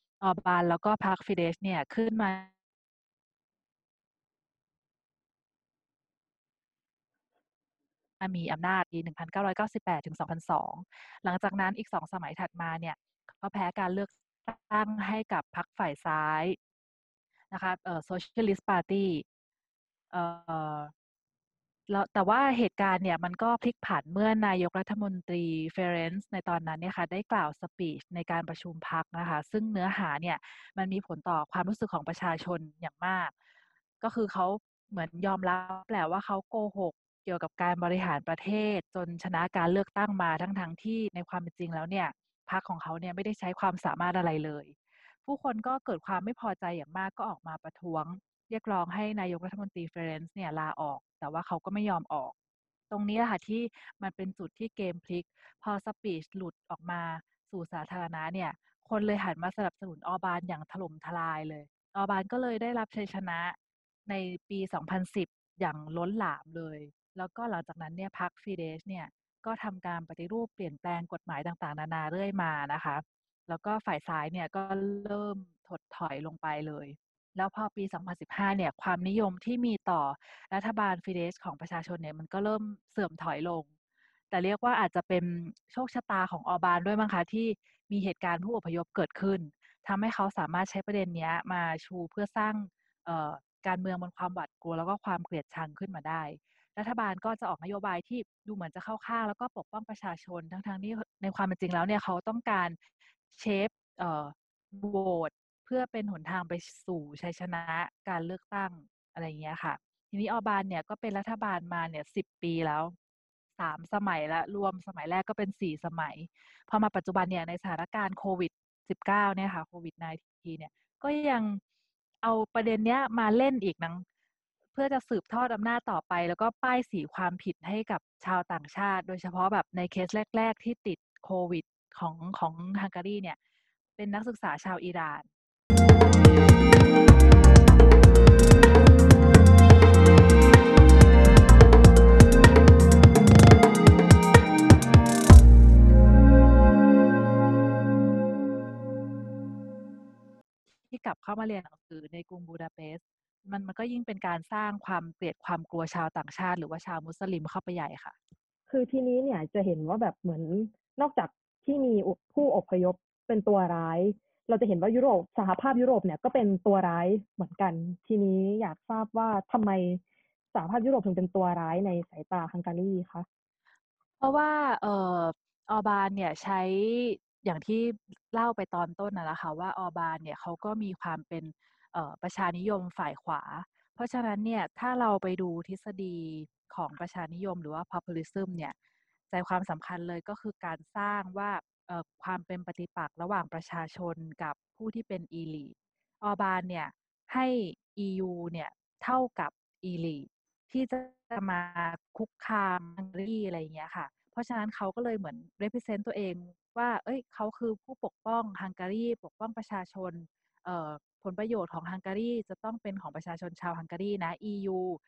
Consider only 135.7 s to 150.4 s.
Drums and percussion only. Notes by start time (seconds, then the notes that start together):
135.77 closed hi-hat
135.89 kick, high bongo
136.01 high bongo
136.13 closed hi-hat
136.25 kick, closed hi-hat
136.37 high bongo
136.49 kick, closed hi-hat
136.72 kick, cross-stick, closed hi-hat
136.76 kick
136.80 kick
137.08 kick, closed hi-hat, low conga
137.20 closed hi-hat
137.32 kick
137.44 closed hi-hat
137.56 kick, closed hi-hat
137.68 kick, closed hi-hat
137.80 high bongo
137.92 high bongo
138.03 kick, closed hi-hat
138.15 closed hi-hat
138.27 kick
138.39 closed hi-hat
138.43 closed hi-hat
138.47 kick, closed hi-hat
138.51 closed hi-hat
138.63 cross-stick, closed hi-hat
138.75 high bongo
138.87 kick
138.99 open hi-hat
139.11 kick, closed hi-hat
139.34 kick, closed hi-hat, high bongo
139.46 closed hi-hat
139.58 closed hi-hat
139.70 kick, high bongo
139.82 high bongo
139.94 closed hi-hat
140.06 closed hi-hat
140.18 kick, high bongo
140.30 closed hi-hat
140.42 open hi-hat
140.54 kick, cross-stick, closed hi-hat
140.77 kick
140.89 closed hi-hat
141.01 kick, closed hi-hat
141.25 closed hi-hat
141.37 kick, closed hi-hat
141.49 closed hi-hat
141.61 kick, high bongo
141.73 high bongo
141.84 kick, closed hi-hat
141.97 closed hi-hat
142.20 kick, closed hi-hat
142.32 closed hi-hat
142.44 kick, cross-stick, closed hi-hat
142.56 high bongo
142.68 kick
142.80 open hi-hat
142.92 closed hi-hat
143.04 kick
143.15 closed hi-hat, high bongo
143.27 kick, closed hi-hat
143.31 kick
143.35 kick
143.39 kick, closed hi-hat
143.43 kick
143.47 kick
143.51 kick, high bongo
143.63 closed hi-hat, high bongo
143.75 closed hi-hat
143.87 kick, closed hi-hat
143.99 high bongo
144.11 kick, closed hi-hat
144.23 open hi-hat
144.34 kick, cross-stick, closed hi-hat
144.58 closed hi-hat
144.70 kick, closed hi-hat, low conga
144.82 closed hi-hat
144.94 kick
145.06 closed hi-hat
145.09 closed hi-hat
145.12 closed hi-hat
145.15 closed hi-hat
145.18 closed hi-hat
145.21 closed hi-hat
145.24 closed hi-hat
145.27 kick, closed hi-hat
145.30 closed hi-hat
145.33 closed hi-hat
145.36 closed hi-hat
145.39 closed hi-hat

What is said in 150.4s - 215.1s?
ที่กลับเข้ามาเรียนหนังสือในกรุงบูดาเปสต์มันมันก็ยิ่งเป็นการสร้างความเกลียดความกลัวชาวต่างชาติ หรือว่าชาวมุสลิมเข้าไปใหญ่ค่ะคือทีนี้เนี่ยจะเห็นว่าแบบเหมือนนอกจากที่มีผู้อพยพเป็นตัวร้ายเราจะเห็นว่ายุโรปสหภาพยุโรปเนี่ยก็เป็นตัวร้ายเหมือนกันทีนี้อยากทราบว่าทำไมสหภาพยุโรปถึงเป็นตัวร้ายในสายตาฮังการีคะเพราะว่าเอ่อออบานเนี่ยใช้อย่างที่เล่าไปตอนต้นนะคะว่าออบานเนี่ยเขาก็มีความเป็นประชานิยมฝ่ายขวาเพราะฉะนั้นเนี่ยถ้าเราไปดูทฤษฎี ของประชานิยมหรือว่า populism เนี่ย ใจความสำคัญเลยก็คือการสร้างว่าความเป็นปฏิปักษ์ระหว่างประชาชนกับผู้ที่เป็นอีลีออบานเนี่ยให้ EU เนี่ย เท่ากับอีลีที่จะมาคุกคามฮังการีอะไรอย่างเงี้ยค่ะ ราะฉะนั้นเขาก็เลยเหมือน represent ตัวเอง ว่า เอ้ยเขาคือผู้ปกป้องฮังการีปกป้องประชาชน ผลประโยชน์ของฮังการีจะต้องเป็นของประชาชนชาวฮังการีนะ EU